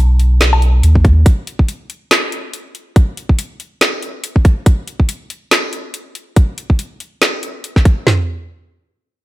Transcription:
0.00 B1
0.20 closed hi-hat
0.41 snare, closed hi-hat
0.53 low woodblock
0.62 closed hi-hat
0.83 D#2, closed hi-hat
0.95 kick
1.05 kick, closed hi-hat
1.26 kick, closed hi-hat
1.47 closed hi-hat
1.59 kick
1.68 closed hi-hat
1.90 closed hi-hat
2.11 snare, closed hi-hat
2.32 closed hi-hat
2.53 closed hi-hat
2.75 closed hi-hat
2.96 kick, closed hi-hat
3.17 closed hi-hat
3.29 kick
3.39 closed hi-hat
3.60 closed hi-hat
3.81 snare, closed hi-hat
4.03 closed hi-hat
4.24 closed hi-hat
4.36 kick
4.45 kick, closed hi-hat
4.66 kick, closed hi-hat
4.88 closed hi-hat
5.00 kick
5.09 closed hi-hat
5.30 closed hi-hat
5.51 snare, closed hi-hat
5.73 closed hi-hat
5.94 closed hi-hat
6.15 closed hi-hat
6.36 kick, closed hi-hat
6.58 closed hi-hat
6.70 kick
6.79 closed hi-hat
7.00 closed hi-hat
7.22 snare, closed hi-hat
7.43 closed hi-hat
7.64 closed hi-hat
7.76 kick, snare
7.85 kick, closed hi-hat
8.07 snare, floor tom

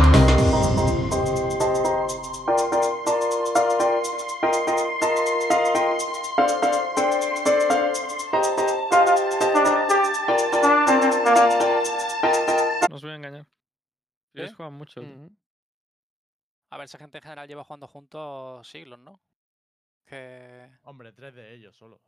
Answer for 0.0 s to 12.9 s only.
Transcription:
Already playing: D2 C4 F4 A4 C5 C6
0.04 closed hi-hat
0.14 C2 C4 G4 A#4 D#5, snare, open hi-hat
0.28 snare, closed hi-hat
0.38 C6, crash, impact, cabasa
0.53 G4 C5 D#5 A#5
0.63 cabasa
0.77 G4 C5 D#5 A#5, cabasa
0.87 cabasa
1.11 G4 C5 D#5 C6, cabasa
1.26 cabasa
1.36 cabasa
1.50 cabasa
1.60 G4 C5 D#5 A5, cabasa
1.75 cabasa
1.84 G4 C5 D#5 A#5, cabasa
2.09 cabasa
2.24 cabasa
2.34 cabasa
2.48 F4 A#4 D5 G5
2.58 cabasa
2.72 F4 A#4 D5 G5, cabasa
2.82 cabasa
3.06 F4 A#4 D5 A5, cabasa
3.21 cabasa
3.31 cabasa
3.46 cabasa
3.55 F4 A#4 D5 F5, cabasa
3.70 cabasa
3.80 F4 A#4 D5 G5, cabasa
4.04 cabasa
4.19 cabasa
4.29 cabasa
4.43 F4 A#4 D#5 G5
4.53 cabasa
4.67 F4 A#4 D#5 G5, cabasa
4.78 cabasa
5.02 F4 A#4 D#5 A5, cabasa
5.16 cabasa
5.26 cabasa
5.41 cabasa
5.50 F4 A#4 D#5 F5, cabasa
5.65 cabasa
5.75 F4 A#4 D#5 G5, cabasa
6.00 cabasa
6.14 cabasa
6.24 cabasa
6.38 D4 A4 C5 F5
6.48 cabasa
6.62 D4 A4 C5 F5, cabasa
6.73 cabasa
6.97 D4 A4 C5 G5, cabasa
7.12 cabasa
7.22 cabasa
7.36 cabasa
7.46 D4 A4 C5 D5, cabasa
7.60 cabasa
7.70 D4 A4 C5 F5, cabasa
7.95 cabasa
8.09 cabasa
8.19 A5, cabasa
8.33 G4 C5 D#5 A#5
8.43 cabasa
8.57 G4 C5 D#5 A#5, cabasa
8.68 cabasa
8.92 F4 G4 C5 D#5 C6, cabasa
9.06 F4, cabasa
9.17 cabasa
9.31 cabasa
9.41 G4 C5 D#5 A5, cabasa
9.55 D4, cabasa
9.65 D4 G4 C5 D#5 A#5, cabasa
9.89 G4, cabasa
10.04 cabasa
10.14 cabasa
10.28 F4 A#4 D5 G5
10.38 cabasa
10.52 F4 A#4 D5 G5, cabasa
10.62 D4, cabasa
10.87 C4 F4 A#4 D5 A5, cabasa
11.01 C4, cabasa
11.12 cabasa
11.26 A#3, cabasa
11.36 A#3 F4 A#4 D5 F5, cabasa
11.51 cabasa
11.60 F4 A#4 D5 G5, cabasa
11.85 cabasa
11.99 cabasa
12.09 cabasa
12.23 F4 A#4 D#5 G5
12.34 cabasa
12.48 F4 A#4 D#5 G5, cabasa
12.58 cabasa
12.82 F4 A#4 D#5 A5, cabasa

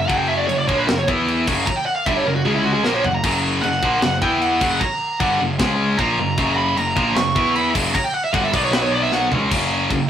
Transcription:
0.07 F#1 F#2 C#3 F#3 F#5, kick, crash
0.18 G5
0.28 E5
0.37 D5
0.48 F#1 F#2 C#3 C#5, crash
0.58 D5
0.67 A#1 A#2 F3 A#3 C#5, kick
0.77 B4
0.88 F#1 F#2 C#3 A#4, snare, crash
0.98 C#5
1.08 E2 E3 B3 E4, kick
1.28 crash
1.48 F#1 F#2 C#3 F#3, kick, crash
1.66 A#5, muted picked electric bass stroke, muted distorted electric guitar stroke, kick, crash
1.76 G5
1.86 F#5
1.96 F5
2.06 G1 G2 D3 G3 E5, kick, crash
2.17 C#5
2.26 F#1 F#2 C#3 A#4
2.35 F#4
2.45 C#2 C#3 G#3 C#4 G#4, high tom
2.54 E4
2.65 F#4
2.73 G#4
2.84 A#1 A#2 F3 A#3 A#4, snare
2.94 C#5
3.04 F#1 F#2 C#3 F#5, floor tom
3.14 A#5
3.24 F#1 F#2 C#3 F#3 A#5, kick, crash
3.62 F#1 F#2 C#3 F#5, crash
3.83 A#1 A#2 F3 A#3, kick
4.02 F#1 F#2 C#3, snare, crash
4.22 E2 E3 B3 E4 G5, kick
4.41 F#5, crash
4.61 F#1 F#2 C#3 F#3, kick, crash
4.80 A#5, muted picked electric bass stroke, muted distorted electric guitar stroke, kick, crash
5.20 G1 G2 D3 G3 F#5, kick, crash
5.40 F#1 F#2 C#3
5.59 C#2 C#3 G#3 C#4, kick, snare, crash
5.98 A#1 A#2 F3 A#3 A#5, kick, crash
6.18 F#1 F#2 C#3
6.38 F#1 F#2 C#3 F#3, kick, crash
6.56 B5
6.77 F#1 F#2 C#3 A#5, crash
6.96 A#1 A#2 F3 A#3, kick
7.16 F#1 F#2 C#3 C#6, snare, crash
7.35 E2 E3 B3 E4, kick
7.56 B5, crash
7.74 F#1 F#2 C#3 F#3, kick, crash
7.95 A#5, muted distorted electric guitar stroke, muted picked electric bass stroke, kick, crash
8.04 G5
8.14 F#5
8.24 E5
8.33 G1 G2 D3 G3 F#5, kick, crash
8.44 E5
8.53 B1 B2 F#3 B3 D5, kick, crash
8.64 C#5
8.72 B4, snare, crash
8.82 C#5
8.92 D5
9.02 E5
9.12 F#5, snare
9.31 C#2 C#3 G#3 C#4, floor tom
9.51 F#1 F#2 C#3 F#3, kick, crash
9.90 F#1 F#2 C#3, kick, crash

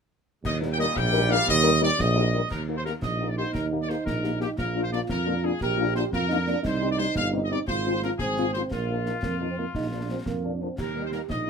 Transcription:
0.43 D#2 A#2 G3 D#5, concert bass drum, snare, crash
0.61 G3 D#4 A#4, snare
0.72 G5
0.78 G3 D#4 A#4 D#5, snare
0.96 A#1 G5, concert bass drum, snare
1.12 G3 D#4 A#4
1.29 G3 D#4 A#4 F5, snare
1.48 D#2 D#5, concert bass drum, snare
1.63 G3 D#4 A#4
1.80 G3 D#4 A#4 D5
1.99 A#1 D#5, concert bass drum, snare
2.15 G3 D#4 A#4
2.33 G3 D#4 A#4
2.50 D#2 A#4, concert bass drum, snare, crash
2.68 A#3 D#4 G4
2.77 C5
2.84 A#3 D#4 G4 A#4, snare
3.01 A#1 D#4 D#5, concert bass drum, snare
3.20 A#3 D#4 G4
3.28 D5
3.36 A#3 D#4 G4 C5
3.53 D#2 A#4, concert bass drum, snare
3.72 A#3 D#4 G4
3.82 D5
3.88 A#3 D#4 G4 C5, snare
4.05 A#1 A#4, concert bass drum, snare
4.23 A#3 D#4 G4, snare
4.41 A#3 D#4 G4, snare
4.57 A#1 F4 A#4, concert bass drum, snare
4.75 A#3 D4 F4
4.83 C5
4.92 A#3 D4 F4 D5, snare
5.09 F2 A#4, concert bass drum, snare
5.26 A#3 D4 F4
5.43 A#3 D4 F4 G#4
5.61 A#1 G4 A#4, concert bass drum, snare
5.77 A#3 D4 F4
5.95 A#3 D4 F4 C5, snare
6.11 F2 F4 A#4, concert bass drum, snare
6.28 A#3 D4 D#4 F4, snare
6.46 A#3 D4 F4, snare
6.63 C2 D#4 C5, concert bass drum, snare, crash
6.81 G3 C4 D#4
6.91 D5
6.98 G3 C4 D#4 C5, snare
7.15 G1 F5, concert bass drum, snare
7.33 G3 C4 D#4
7.44 D#5
7.51 G3 C4 D#4 D5
7.67 G#1 F4 C5, concert bass drum, snare
7.86 F3 C4 F4
8.02 F3 C4 F4 A#4, snare
8.18 G#1 C4 G#4, concert bass drum, snare
8.37 F3 C4 F4, snare
8.53 F3 C4 F4 C5, snare
8.71 A#1 A#3 F4, concert bass drum, snare
8.90 F3 A#3 D#4
9.06 F3 A#3 D#4, snare
9.23 F2 A#3, concert bass drum, snare
9.40 F3 A#3 D#4
9.50 C4
9.58 F3 A#3 D#4
9.74 A#1 D#4, concert bass drum, snare
9.92 F3 A#3 D4
10.02 D4
10.10 F3 A#3 C4 D4
10.26 F2 A#3, concert bass drum, snare
10.44 F3 A#3 D4
10.54 D4
10.61 F3 A#3 C4 D4
10.78 D#2 G4 A#4, concert bass drum, snare, crash
10.95 G3 A#3 D#4
11.05 C5
11.11 G3 A#3 D#4 A#4, snare
11.29 A#1 D#4 D#5, concert bass drum, snare
11.47 G3 A#3 D#4

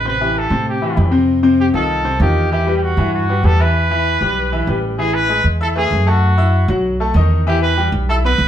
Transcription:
Already playing: A1
0.05 C3 C4 B4 C5
0.21 E3 E4 G4
0.38 A4
0.50 A2 C3 C4 C5
0.69 G4
0.82 E3 E4 G4
0.96 F2 E3 E4 G4
1.11 C3 C4 C5
1.43 C3 C4 C5
1.60 G4
1.73 C2 D#3 D#4 F4 A4
2.04 C3 C4 C5
2.20 E2 D#3 D#4 F4 G4
2.52 E3 E4 G4 E5
2.67 G3 G4 B4
2.77 G4
2.83 F#4
2.97 G2 E3 E4 E5
3.14 F#4
3.29 G3 G4 B4
3.43 E2 G3 G4 A4 B4
3.59 E3 E4 B4 E5
3.91 E3 E4 E5
4.21 B1 G3 G4 B4
4.52 E3 E4 E5
4.67 A1 G3 G4 B4
4.98 E3 E4 G#4 E5
5.15 B4
5.29 G#3 G#4 G#5
5.44 E2
5.61 E4 A4 E5 E6
5.75 A3 G#4 B4 E5
5.91 F#2
6.06 A3 F#4 A4 A5
6.37 E4 E5 E6
6.68 B1 F#3 F#4 F#5
7.00 A3 A4 A5
7.14 E2 D#3 D#4 D#5
7.47 E3 E4 G4 E5
7.62 B4
7.77 G3 G4 G5
7.92 B1
8.09 E4 A4 E5 E6
8.25 B3 B4 B5
8.38 B1

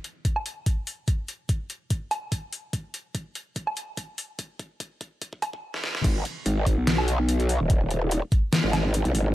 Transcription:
0.04 closed hi-hat
0.25 kick, closed hi-hat
0.36 low woodblock
0.46 closed hi-hat
0.66 kick, closed hi-hat
0.87 open hi-hat
1.08 kick, closed hi-hat
1.28 closed hi-hat
1.49 kick, closed hi-hat
1.70 closed hi-hat
1.90 kick, closed hi-hat
2.11 closed hi-hat, low woodblock
2.32 kick, closed hi-hat
2.53 open hi-hat
2.73 kick, closed hi-hat
2.94 closed hi-hat
3.15 kick, closed hi-hat
3.35 closed hi-hat
3.56 kick, closed hi-hat
3.67 low woodblock
3.77 closed hi-hat
3.97 kick, closed hi-hat
4.18 open hi-hat
4.39 kick, closed hi-hat
4.59 kick, closed hi-hat
4.80 kick, closed hi-hat
5.01 kick, closed hi-hat
5.22 kick, closed hi-hat
5.33 kick
5.42 kick, closed hi-hat, low woodblock
5.53 kick
5.74 snare
5.84 snare
5.95 snare
6.04 G#1, kick, closed hi-hat, crash
6.25 closed hi-hat
6.46 G#1, closed hi-hat
6.66 kick, closed hi-hat
6.78 B1
6.87 snare, closed hi-hat
6.98 low woodblock
7.08 closed hi-hat
7.29 closed hi-hat
7.40 closed hi-hat
7.49 open hi-hat
7.60 D#1
7.70 kick, closed hi-hat
7.91 closed hi-hat
8.11 closed hi-hat
8.32 kick, closed hi-hat
8.53 snare, closed hi-hat
8.64 G#1
8.73 snare, closed hi-hat, low woodblock
8.94 closed hi-hat
9.05 B1, closed hi-hat
9.15 G#1, open hi-hat

